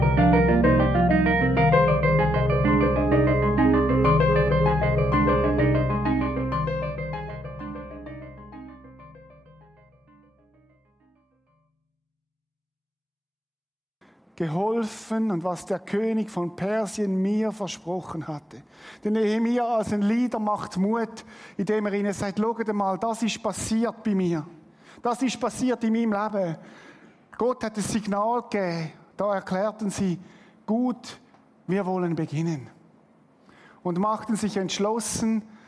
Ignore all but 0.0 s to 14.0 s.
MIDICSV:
0, 0, Header, 1, 6, 480
1, 0, Start_track
1, 0, Tempo, 618557
1, 1338, Time_signature, 4, 2, 24, 8
1, 10872, End_track
2, 0, Start_track
2, 0, Title_t, "Grand piano"
2, 0, Program_c, 0, 0
2, 18, Note_on_c, 0, 70, 66
2, 141, Note_on_c, 0, 77, 91
2, 174, Note_off_c, 0, 70, 0
2, 255, Note_on_c, 0, 70, 79
2, 295, Note_off_c, 0, 77, 0
2, 374, Note_on_c, 0, 74, 65
2, 413, Note_off_c, 0, 70, 0
2, 493, Note_on_c, 0, 72, 90
2, 532, Note_off_c, 0, 74, 0
2, 612, Note_on_c, 0, 74, 69
2, 652, Note_off_c, 0, 72, 0
2, 732, Note_on_c, 0, 77, 70
2, 772, Note_off_c, 0, 74, 0
2, 846, Note_on_c, 0, 75, 76
2, 892, Note_off_c, 0, 77, 0
2, 975, Note_on_c, 0, 77, 60
2, 1009, Note_off_c, 0, 75, 0
2, 1093, Note_on_c, 0, 70, 67
2, 1133, Note_off_c, 0, 77, 0
2, 1216, Note_on_c, 0, 77, 103
2, 1252, Note_off_c, 0, 70, 0
2, 1343, Note_on_c, 0, 72, 104
2, 1373, Note_off_c, 0, 77, 0
2, 1471, Note_on_c, 0, 74, 69
2, 1496, Note_off_c, 0, 72, 0
2, 1585, Note_on_c, 0, 72, 78
2, 1618, Note_off_c, 0, 74, 0
2, 1709, Note_on_c, 0, 80, 80
2, 1736, Note_off_c, 0, 72, 0
2, 1828, Note_on_c, 0, 75, 69
2, 1858, Note_off_c, 0, 80, 0
2, 1954, Note_on_c, 0, 72, 63
2, 1977, Note_off_c, 0, 75, 0
2, 2076, Note_on_c, 0, 84, 88
2, 2099, Note_off_c, 0, 72, 0
2, 2191, Note_on_c, 0, 72, 80
2, 2220, Note_off_c, 0, 84, 0
2, 2302, Note_on_c, 0, 75, 72
2, 2338, Note_off_c, 0, 72, 0
2, 2421, Note_on_c, 0, 74, 93
2, 2455, Note_off_c, 0, 75, 0
2, 2540, Note_on_c, 0, 75, 75
2, 2575, Note_off_c, 0, 74, 0
2, 2664, Note_on_c, 0, 84, 81
2, 2694, Note_off_c, 0, 75, 0
2, 2785, Note_on_c, 0, 80, 83
2, 2816, Note_off_c, 0, 84, 0
2, 2902, Note_on_c, 0, 84, 73
2, 2936, Note_off_c, 0, 80, 0
2, 3025, Note_on_c, 0, 72, 77
2, 3055, Note_off_c, 0, 84, 0
2, 3139, Note_on_c, 0, 84, 105
2, 3176, Note_off_c, 0, 72, 0
2, 3260, Note_on_c, 0, 72, 118
2, 3294, Note_off_c, 0, 84, 0
2, 3381, Note_on_c, 0, 74, 79
2, 3414, Note_off_c, 0, 72, 0
2, 3496, Note_on_c, 0, 72, 86
2, 3535, Note_off_c, 0, 74, 0
2, 3614, Note_on_c, 0, 80, 100
2, 3653, Note_off_c, 0, 72, 0
2, 3735, Note_on_c, 0, 75, 84
2, 3772, Note_off_c, 0, 80, 0
2, 3857, Note_on_c, 0, 72, 73
2, 3893, Note_off_c, 0, 75, 0
2, 3972, Note_on_c, 0, 84, 113
2, 4013, Note_off_c, 0, 72, 0
2, 4090, Note_on_c, 0, 72, 94
2, 4132, Note_off_c, 0, 84, 0
2, 4218, Note_on_c, 0, 75, 80
2, 4251, Note_off_c, 0, 72, 0
2, 4333, Note_on_c, 0, 74, 99
2, 4374, Note_off_c, 0, 75, 0
2, 4455, Note_on_c, 0, 75, 87
2, 4492, Note_off_c, 0, 74, 0
2, 4574, Note_on_c, 0, 84, 88
2, 4613, Note_off_c, 0, 75, 0
2, 4697, Note_on_c, 0, 80, 101
2, 4733, Note_off_c, 0, 84, 0
2, 4819, Note_on_c, 0, 84, 90
2, 4853, Note_off_c, 0, 80, 0
2, 4937, Note_on_c, 0, 72, 85
2, 4974, Note_off_c, 0, 84, 0
2, 5058, Note_on_c, 0, 84, 122
2, 5093, Note_off_c, 0, 72, 0
2, 5177, Note_on_c, 0, 72, 127
2, 5214, Note_off_c, 0, 84, 0
2, 5292, Note_on_c, 0, 74, 90
2, 5334, Note_off_c, 0, 72, 0
2, 5415, Note_on_c, 0, 72, 92
2, 5452, Note_off_c, 0, 74, 0
2, 5534, Note_on_c, 0, 80, 118
2, 5573, Note_off_c, 0, 72, 0
2, 5651, Note_on_c, 0, 75, 83
2, 5692, Note_off_c, 0, 80, 0
2, 5773, Note_on_c, 0, 72, 81
2, 5811, Note_off_c, 0, 75, 0
2, 5891, Note_on_c, 0, 84, 112
2, 5932, Note_off_c, 0, 72, 0
2, 6013, Note_on_c, 0, 72, 93
2, 6051, Note_off_c, 0, 84, 0
2, 6135, Note_on_c, 0, 75, 82
2, 6172, Note_off_c, 0, 72, 0
2, 6256, Note_on_c, 0, 74, 114
2, 6293, Note_off_c, 0, 75, 0
2, 6371, Note_on_c, 0, 75, 83
2, 6413, Note_off_c, 0, 74, 0
2, 6499, Note_on_c, 0, 84, 88
2, 6531, Note_off_c, 0, 75, 0
2, 6614, Note_on_c, 0, 80, 101
2, 6654, Note_off_c, 0, 84, 0
2, 6738, Note_on_c, 0, 84, 72
2, 6772, Note_off_c, 0, 80, 0
2, 6859, Note_on_c, 0, 72, 75
2, 6894, Note_off_c, 0, 84, 0
2, 6976, Note_on_c, 0, 84, 98
2, 7014, Note_off_c, 0, 72, 0
2, 7099, Note_on_c, 0, 72, 99
2, 7133, Note_off_c, 0, 84, 0
2, 7217, Note_on_c, 0, 74, 67
2, 7254, Note_off_c, 0, 72, 0
2, 7343, Note_on_c, 0, 72, 74
2, 7373, Note_off_c, 0, 74, 0
2, 7457, Note_on_c, 0, 80, 89
2, 7496, Note_off_c, 0, 72, 0
2, 7583, Note_on_c, 0, 75, 69
2, 7613, Note_off_c, 0, 80, 0
2, 7700, Note_on_c, 0, 72, 56
2, 7736, Note_off_c, 0, 75, 0
2, 7821, Note_on_c, 0, 84, 89
2, 7855, Note_off_c, 0, 72, 0
2, 7939, Note_on_c, 0, 72, 66
2, 7975, Note_off_c, 0, 84, 0
2, 8054, Note_on_c, 0, 75, 62
2, 8094, Note_off_c, 0, 72, 0
2, 8176, Note_on_c, 0, 74, 77
2, 8212, Note_off_c, 0, 75, 0
2, 8300, Note_on_c, 0, 75, 67
2, 8333, Note_off_c, 0, 74, 0
2, 8420, Note_on_c, 0, 84, 64
2, 8454, Note_off_c, 0, 75, 0
2, 8552, Note_on_c, 0, 80, 79
2, 8575, Note_off_c, 0, 84, 0
2, 8661, Note_on_c, 0, 84, 68
2, 8698, Note_off_c, 0, 80, 0
2, 8783, Note_on_c, 0, 72, 70
2, 8815, Note_off_c, 0, 84, 0
2, 8899, Note_on_c, 0, 84, 92
2, 8936, Note_off_c, 0, 72, 0
2, 9054, Note_off_c, 0, 84, 0
2, 10872, End_track
3, 0, Start_track
3, 0, Title_t, "Clean electric guitar"
3, 0, Program_c, 1, 27
3, 18, Note_on_c, 1, 70, 67
3, 134, Note_on_c, 1, 62, 90
3, 174, Note_off_c, 1, 70, 0
3, 257, Note_on_c, 1, 70, 75
3, 292, Note_off_c, 1, 62, 0
3, 376, Note_on_c, 1, 65, 72
3, 413, Note_off_c, 1, 70, 0
3, 494, Note_off_c, 1, 65, 0
3, 497, Note_on_c, 1, 63, 85
3, 618, Note_on_c, 1, 67, 68
3, 653, Note_off_c, 1, 63, 0
3, 737, Note_on_c, 1, 65, 65
3, 774, Note_off_c, 1, 67, 0
3, 856, Note_off_c, 1, 65, 0
3, 859, Note_on_c, 1, 63, 89
3, 978, Note_on_c, 1, 70, 71
3, 1014, Note_off_c, 1, 63, 0
3, 1098, Note_on_c, 1, 60, 67
3, 1134, Note_off_c, 1, 70, 0
3, 1218, Note_on_c, 1, 70, 84
3, 1254, Note_off_c, 1, 60, 0
3, 1333, Note_off_c, 1, 70, 0
3, 1337, Note_on_c, 1, 72, 69
3, 1454, Note_off_c, 1, 72, 0
3, 1458, Note_on_c, 1, 74, 71
3, 1573, Note_off_c, 1, 74, 0
3, 1576, Note_on_c, 1, 72, 86
3, 1698, Note_on_c, 1, 68, 92
3, 1733, Note_off_c, 1, 72, 0
3, 1816, Note_on_c, 1, 72, 76
3, 1854, Note_off_c, 1, 68, 0
3, 1934, Note_off_c, 1, 72, 0
3, 1938, Note_on_c, 1, 74, 71
3, 2056, Note_on_c, 1, 62, 96
3, 2094, Note_off_c, 1, 74, 0
3, 2178, Note_on_c, 1, 74, 72
3, 2213, Note_off_c, 1, 62, 0
3, 2296, Note_on_c, 1, 68, 73
3, 2334, Note_off_c, 1, 74, 0
3, 2418, Note_on_c, 1, 63, 87
3, 2453, Note_off_c, 1, 68, 0
3, 2537, Note_on_c, 1, 72, 73
3, 2574, Note_off_c, 1, 63, 0
3, 2656, Note_on_c, 1, 68, 67
3, 2694, Note_off_c, 1, 72, 0
3, 2777, Note_on_c, 1, 63, 102
3, 2813, Note_off_c, 1, 68, 0
3, 2899, Note_on_c, 1, 74, 74
3, 2933, Note_off_c, 1, 63, 0
3, 3020, Note_on_c, 1, 60, 77
3, 3054, Note_off_c, 1, 74, 0
3, 3141, Note_on_c, 1, 74, 100
3, 3174, Note_off_c, 1, 60, 0
3, 3258, Note_off_c, 1, 74, 0
3, 3262, Note_on_c, 1, 72, 74
3, 3379, Note_off_c, 1, 72, 0
3, 3382, Note_on_c, 1, 74, 91
3, 3501, Note_off_c, 1, 74, 0
3, 3504, Note_on_c, 1, 72, 95
3, 3626, Note_on_c, 1, 68, 100
3, 3656, Note_off_c, 1, 72, 0
3, 3747, Note_on_c, 1, 72, 83
3, 3777, Note_off_c, 1, 68, 0
3, 3863, Note_off_c, 1, 72, 0
3, 3866, Note_on_c, 1, 74, 74
3, 3983, Note_on_c, 1, 62, 101
3, 4016, Note_off_c, 1, 74, 0
3, 4103, Note_on_c, 1, 74, 92
3, 4136, Note_off_c, 1, 62, 0
3, 4221, Note_on_c, 1, 68, 77
3, 4256, Note_off_c, 1, 74, 0
3, 4341, Note_on_c, 1, 63, 111
3, 4375, Note_off_c, 1, 68, 0
3, 4460, Note_on_c, 1, 72, 85
3, 4495, Note_off_c, 1, 63, 0
3, 4578, Note_on_c, 1, 68, 88
3, 4614, Note_off_c, 1, 72, 0
3, 4699, Note_on_c, 1, 63, 127
3, 4734, Note_off_c, 1, 68, 0
3, 4820, Note_on_c, 1, 74, 94
3, 4854, Note_off_c, 1, 63, 0
3, 4939, Note_on_c, 1, 60, 83
3, 4974, Note_off_c, 1, 74, 0
3, 5059, Note_on_c, 1, 74, 104
3, 5094, Note_off_c, 1, 60, 0
3, 5175, Note_off_c, 1, 74, 0
3, 5178, Note_on_c, 1, 72, 82
3, 5294, Note_off_c, 1, 72, 0
3, 5297, Note_on_c, 1, 74, 97
3, 5415, Note_off_c, 1, 74, 0
3, 5418, Note_on_c, 1, 72, 99
3, 5537, Note_on_c, 1, 68, 116
3, 5574, Note_off_c, 1, 72, 0
3, 5662, Note_on_c, 1, 72, 95
3, 5693, Note_off_c, 1, 68, 0
3, 5777, Note_off_c, 1, 72, 0
3, 5780, Note_on_c, 1, 74, 86
3, 5902, Note_on_c, 1, 62, 114
3, 5934, Note_off_c, 1, 74, 0
3, 6019, Note_on_c, 1, 74, 89
3, 6055, Note_off_c, 1, 62, 0
3, 6138, Note_on_c, 1, 68, 70
3, 6174, Note_off_c, 1, 74, 0
3, 6258, Note_on_c, 1, 63, 100
3, 6294, Note_off_c, 1, 68, 0
3, 6379, Note_on_c, 1, 72, 78
3, 6414, Note_off_c, 1, 63, 0
3, 6499, Note_on_c, 1, 68, 65
3, 6534, Note_off_c, 1, 72, 0
3, 6618, Note_on_c, 1, 63, 108
3, 6654, Note_off_c, 1, 68, 0
3, 6738, Note_on_c, 1, 74, 75
3, 6774, Note_off_c, 1, 63, 0
3, 6862, Note_on_c, 1, 60, 66
3, 6894, Note_off_c, 1, 74, 0
3, 6981, Note_on_c, 1, 74, 88
3, 7015, Note_off_c, 1, 60, 0
3, 7095, Note_off_c, 1, 74, 0
3, 7098, Note_on_c, 1, 72, 64
3, 7215, Note_off_c, 1, 72, 0
3, 7218, Note_on_c, 1, 74, 77
3, 7336, Note_off_c, 1, 74, 0
3, 7339, Note_on_c, 1, 72, 85
3, 7462, Note_on_c, 1, 68, 85
3, 7494, Note_off_c, 1, 72, 0
3, 7580, Note_on_c, 1, 72, 80
3, 7615, Note_off_c, 1, 68, 0
3, 7697, Note_off_c, 1, 72, 0
3, 7700, Note_on_c, 1, 74, 58
3, 7818, Note_on_c, 1, 62, 88
3, 7854, Note_off_c, 1, 74, 0
3, 7938, Note_on_c, 1, 74, 67
3, 7974, Note_off_c, 1, 62, 0
3, 8059, Note_on_c, 1, 68, 63
3, 8094, Note_off_c, 1, 74, 0
3, 8179, Note_on_c, 1, 63, 81
3, 8214, Note_off_c, 1, 68, 0
3, 8298, Note_on_c, 1, 72, 63
3, 8334, Note_off_c, 1, 63, 0
3, 8419, Note_on_c, 1, 68, 62
3, 8454, Note_off_c, 1, 72, 0
3, 8536, Note_on_c, 1, 63, 81
3, 8574, Note_off_c, 1, 68, 0
3, 8655, Note_on_c, 1, 74, 71
3, 8693, Note_off_c, 1, 63, 0
3, 8776, Note_on_c, 1, 60, 58
3, 8813, Note_off_c, 1, 74, 0
3, 8898, Note_on_c, 1, 74, 83
3, 8933, Note_off_c, 1, 60, 0
3, 9054, Note_off_c, 1, 74, 0
3, 10872, End_track
4, 0, Start_track
4, 0, Title_t, "Alto flute"
4, 0, Program_c, 2, 73
4, 1336, Note_on_c, 2, 68, 36
4, 1510, Note_off_c, 2, 68, 0
4, 1583, Note_on_c, 2, 68, 50
4, 1758, Note_off_c, 2, 68, 0
4, 1835, Note_on_c, 2, 68, 58
4, 2008, Note_off_c, 2, 68, 0
4, 2077, Note_on_c, 2, 68, 64
4, 2252, Note_off_c, 2, 68, 0
4, 2330, Note_on_c, 2, 68, 75
4, 2503, Note_off_c, 2, 68, 0
4, 2577, Note_on_c, 2, 68, 74
4, 2751, Note_off_c, 2, 68, 0
4, 2824, Note_on_c, 2, 68, 84
4, 2998, Note_off_c, 2, 68, 0
4, 3070, Note_on_c, 2, 68, 89
4, 3245, Note_off_c, 2, 68, 0
4, 3316, Note_on_c, 2, 68, 91
4, 3492, Note_off_c, 2, 68, 0
4, 3566, Note_on_c, 2, 68, 89
4, 3741, Note_off_c, 2, 68, 0
4, 3814, Note_on_c, 2, 68, 79
4, 3989, Note_off_c, 2, 68, 0
4, 4065, Note_on_c, 2, 68, 78
4, 4239, Note_off_c, 2, 68, 0
4, 4309, Note_on_c, 2, 68, 66
4, 4484, Note_off_c, 2, 68, 0
4, 4563, Note_on_c, 2, 68, 58
4, 4736, Note_off_c, 2, 68, 0
4, 4814, Note_on_c, 2, 68, 46
4, 4986, Note_off_c, 2, 68, 0
4, 10872, End_track
5, 0, Start_track
5, 0, Title_t, "Marimba"
5, 0, Program_c, 3, 12
5, 13, Note_on_c, 3, 50, 69
5, 136, Note_on_c, 3, 53, 90
5, 172, Note_off_c, 3, 50, 0
5, 293, Note_off_c, 3, 53, 0
5, 381, Note_on_c, 3, 58, 69
5, 501, Note_on_c, 3, 48, 78
5, 535, Note_off_c, 3, 58, 0
5, 655, Note_off_c, 3, 48, 0
5, 741, Note_on_c, 3, 53, 74
5, 856, Note_on_c, 3, 55, 84
5, 895, Note_off_c, 3, 53, 0
5, 1013, Note_off_c, 3, 55, 0
5, 1096, Note_on_c, 3, 48, 72
5, 1218, Note_on_c, 3, 51, 81
5, 1253, Note_off_c, 3, 48, 0
5, 1374, Note_off_c, 3, 51, 0
5, 1460, Note_on_c, 3, 50, 82
5, 1577, Note_on_c, 3, 51, 73
5, 1615, Note_off_c, 3, 50, 0
5, 1734, Note_off_c, 3, 51, 0
5, 1819, Note_on_c, 3, 48, 77
5, 1936, Note_on_c, 3, 50, 71
5, 1974, Note_off_c, 3, 48, 0
5, 2050, Note_on_c, 3, 56, 93
5, 2093, Note_off_c, 3, 50, 0
5, 2211, Note_off_c, 3, 56, 0
5, 2295, Note_on_c, 3, 62, 67
5, 2415, Note_on_c, 3, 48, 87
5, 2453, Note_off_c, 3, 62, 0
5, 2573, Note_off_c, 3, 48, 0
5, 2656, Note_on_c, 3, 56, 76
5, 2773, Note_on_c, 3, 60, 97
5, 2813, Note_off_c, 3, 56, 0
5, 2932, Note_off_c, 3, 60, 0
5, 3020, Note_on_c, 3, 48, 81
5, 3138, Note_on_c, 3, 51, 104
5, 3175, Note_off_c, 3, 48, 0
5, 3294, Note_off_c, 3, 51, 0
5, 3376, Note_on_c, 3, 50, 90
5, 3495, Note_on_c, 3, 51, 88
5, 3533, Note_off_c, 3, 50, 0
5, 3653, Note_off_c, 3, 51, 0
5, 3738, Note_on_c, 3, 48, 93
5, 3857, Note_on_c, 3, 50, 84
5, 3894, Note_off_c, 3, 48, 0
5, 3977, Note_on_c, 3, 56, 98
5, 4013, Note_off_c, 3, 50, 0
5, 4133, Note_off_c, 3, 56, 0
5, 4217, Note_on_c, 3, 62, 84
5, 4337, Note_on_c, 3, 48, 117
5, 4374, Note_off_c, 3, 62, 0
5, 4494, Note_off_c, 3, 48, 0
5, 4580, Note_on_c, 3, 56, 92
5, 4700, Note_on_c, 3, 60, 109
5, 4735, Note_off_c, 3, 56, 0
5, 4854, Note_off_c, 3, 60, 0
5, 4941, Note_on_c, 3, 48, 84
5, 5060, Note_on_c, 3, 51, 116
5, 5095, Note_off_c, 3, 48, 0
5, 5214, Note_off_c, 3, 51, 0
5, 5297, Note_on_c, 3, 50, 97
5, 5416, Note_on_c, 3, 51, 93
5, 5453, Note_off_c, 3, 50, 0
5, 5573, Note_off_c, 3, 51, 0
5, 5657, Note_on_c, 3, 48, 88
5, 5775, Note_on_c, 3, 50, 91
5, 5813, Note_off_c, 3, 48, 0
5, 5900, Note_on_c, 3, 56, 119
5, 5933, Note_off_c, 3, 50, 0
5, 6054, Note_off_c, 3, 56, 0
5, 6136, Note_on_c, 3, 62, 86
5, 6258, Note_on_c, 3, 48, 101
5, 6293, Note_off_c, 3, 62, 0
5, 6414, Note_off_c, 3, 48, 0
5, 6499, Note_on_c, 3, 56, 84
5, 6617, Note_on_c, 3, 60, 105
5, 6654, Note_off_c, 3, 56, 0
5, 6773, Note_off_c, 3, 60, 0
5, 6861, Note_on_c, 3, 48, 74
5, 6977, Note_on_c, 3, 51, 82
5, 7015, Note_off_c, 3, 48, 0
5, 7133, Note_off_c, 3, 51, 0
5, 7213, Note_on_c, 3, 50, 74
5, 7335, Note_on_c, 3, 51, 80
5, 7372, Note_off_c, 3, 50, 0
5, 7493, Note_off_c, 3, 51, 0
5, 7577, Note_on_c, 3, 48, 66
5, 7699, Note_on_c, 3, 50, 67
5, 7733, Note_off_c, 3, 48, 0
5, 7820, Note_on_c, 3, 56, 82
5, 7854, Note_off_c, 3, 50, 0
5, 7975, Note_off_c, 3, 56, 0
5, 8055, Note_on_c, 3, 62, 70
5, 8177, Note_on_c, 3, 48, 79
5, 8213, Note_off_c, 3, 62, 0
5, 8333, Note_off_c, 3, 48, 0
5, 8418, Note_on_c, 3, 56, 62
5, 8537, Note_on_c, 3, 60, 86
5, 8574, Note_off_c, 3, 56, 0
5, 8693, Note_off_c, 3, 60, 0
5, 8784, Note_on_c, 3, 48, 61
5, 8902, Note_on_c, 3, 51, 80
5, 8936, Note_off_c, 3, 48, 0
5, 9055, Note_off_c, 3, 51, 0
5, 10872, End_track
6, 0, Start_track
6, 0, Title_t, "Double bass"
6, 0, Program_c, 4, 43
6, 0, Note_on_c, 4, 36, 69
6, 1209, Note_off_c, 4, 36, 0
6, 1338, Note_on_c, 4, 36, 62
6, 8891, Note_off_c, 4, 36, 0
6, 10872, End_track
0, 0, End_of_file